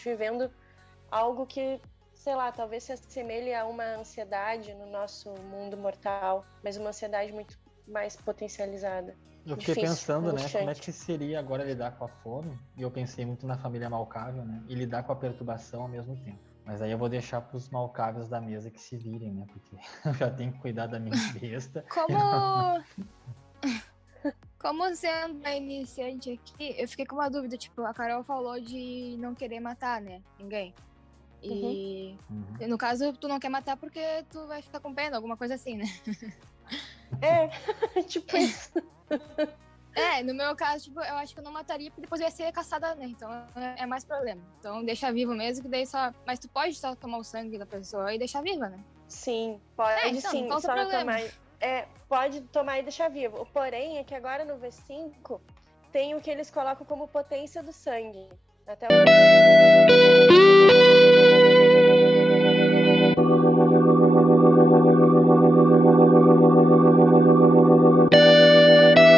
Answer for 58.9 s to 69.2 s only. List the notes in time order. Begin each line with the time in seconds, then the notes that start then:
Already playing: E3 G3 B3 D4 D5 F#5
59.07 E5
59.89 B4
60.30 G4
60.69 B4
63.17 E3 B3 D4 F#4 G4
68.11 E3 B3 D4 G4 D5 F#5
68.97 E5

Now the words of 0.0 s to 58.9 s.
vivendo algo que, sei lá, talvez se assemelhe a uma ansiedade no nosso mundo mortal, mas uma ansiedade muito mais potencializada. Eu fiquei Difícil, pensando, né, como é que seria agora lidar com a fome, e eu pensei muito na família Malcável, né, e lidar com a perturbação ao mesmo tempo. Mas aí eu vou deixar para os malcáveis da mesa que se virem, né? Porque eu já tenho que cuidar da minha besta. Como Como sendo a iniciante aqui, eu fiquei com uma dúvida, tipo, a Carol falou de não querer matar, né? Ninguém. E uhum. no caso, tu não quer matar porque tu vai ficar com pena, alguma coisa assim, né? É, tipo isso. É, no meu caso, tipo, eu acho que eu não mataria porque depois eu ia ser caçada, né? Então é, mais problema. Então deixa vivo mesmo, que daí só. Mas tu pode só tomar o sangue da pessoa e deixar viva, né? Sim, pode é, então, sim. Só problema. tomar é, pode tomar e deixar vivo. O porém é que agora no V5 tem o que eles colocam como potência do sangue. Até